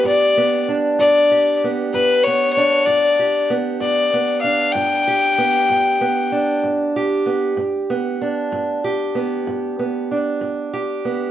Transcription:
<<
  \new Staff \with { instrumentName = "Fiddle" } { \time 12/8 \key g \major \tempo 4. = 64 d''4 r8 d''4 r8 b'8 cis''8 cis''8 d''4 r8 | d''4 f''8 g''2. r4. | r1. | }
  \new Staff \with { instrumentName = "Steel-string acoustic guitar" } { \time 12/8 \key g \major << { r8 b8 d'4 g'8 b4 b8 d'4 g'8 b8 | r8 b8 d'4 g'8 b4 b8 d'4 g'8 b8 | r8 b8 d'4 g'8 b4 b8 d'4 g'8 b8 | } \\ { g,4 r8 g,4 r8 g,4 r8 g,4 r8 | g,4 r8 g,4 r8 g,4 r8 g,4 r8 | g,4 r8 g,4 r8 g,4 r8 g,4 r8 | } >> }
>>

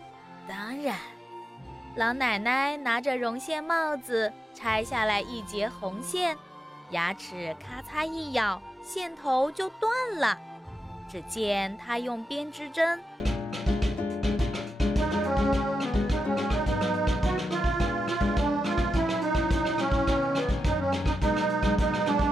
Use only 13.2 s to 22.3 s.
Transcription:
<<
  \new Staff \with { instrumentName = "Accordion" } { \time 4/4 \key ees \minor \tempo 4 = 106 r2. ees'8 des'8~ | des'8 ces'8 ees'16 des'8 ees'16 ees'4 ges'8 f'8~ | f'8 f'8 d'8 f'8 fes'8 ees'8 ees'8 des'8~ | des'8 b8 dis'16 cis'8 dis'16 ees'4 ees'8 d'8 | }
  \new Staff \with { instrumentName = "Nylon-string guitar" } { \time 4/4 \key ees \minor << { <aes d' f'>8. <aes d' f'>8 <aes d' f'>8 <aes d' f'>16 <aes d' f'>8 r16 <aes d' f'>8 <aes d' f'>8 <aes des' ges'>16~ | <aes des' ges'>8. <aes des' ges'>16 <aes des' ges'>16 <aes des' ges'>16 <aes des' ges'>8 <ges ces' ees'>16 <ges ces' ees'>8. <ges ces' ees'>8. r16 | <aes ces' d'>8 r16 <aes ces' d'>8. <aes ces' d'>8 <ges des' fes'>8. <ges des' fes'>8. <ges des' fes'>8 | <dis ais cis'>8. <dis ais cis'>8. <dis ais cis'>16 r16 <ges aes ees'>8. <ges aes ees'>8. <ges aes ees'>8 | } \\ { bes,4 f,4 bes,4 f,4 | ees4 bes,4 aes,4 ees4 | bes,4 f4 bes,4 bes,4 | b,4 fis,4 ces4 ces4 | } >> }
  \new DrumStaff \with { instrumentName = "Drums" } \drummode { \time 4/4 <hh bd ss>8 <hh ss>16 bd16 <hh bd ss>8 hh16 <bd ss>16 <hh bd>16 <hh ss>16 hh16 <hh bd ss>16 <hh bd>16 ss16 hh16 bd16 | <hh bd ss>16 hh16 <hh ss>16 <hh bd>16 <hh bd ss>8 <hh ss>16 <hh bd ss>16 <hh bd>16 <hh ss>16 hh16 <hh bd ss>16 <hh bd>16 <hh ss>16 <hh ss>16 <hh bd>16 | <hh bd ss>8 <hh ss>16 <hh bd>16 <hh bd ss>8 <hh ss>16 <hh bd ss>16 <hh bd>16 <hh ss>16 hh16 <bd ss>16 <hh bd>16 ss16 <hh ss>16 bd16 | <hh bd ss>16 hh16 <hh ss>16 <hh bd>16 <hh bd ss>8 <hh ss>16 <hh bd ss>16 <hh bd>16 <hh ss>16 hh16 <hh bd ss>16 <hh bd>16 <hh ss>16 <hh ss>16 <hh bd>16 | }
>>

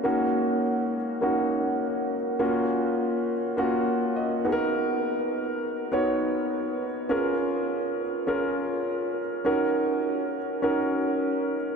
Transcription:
\new Staff \with { instrumentName = "Grand piano" } { \time 4/4 \key ees \minor \tempo 4 = 102 << { r1 | r2. ees''4 | r1 | r1 |
r1 | } \\ { <bes des' ees' ges'>4. r8 <bes des' ees' ges'>4. r8 | <bes des' f' ges'>4. r8 <bes des' f' ges'>4. <b dis' fis' aes' ais'>8~ | <b dis' fis' aes' ais'>4 r4 <b dis' fis' des''>4. r8 | <des' f' aes' bes'>4. r8 <des' f' aes' bes'>4. r8 |
<des' ees' ges' bes'>4. r8 <des' ees' ges' bes'>4. r8 | } >> }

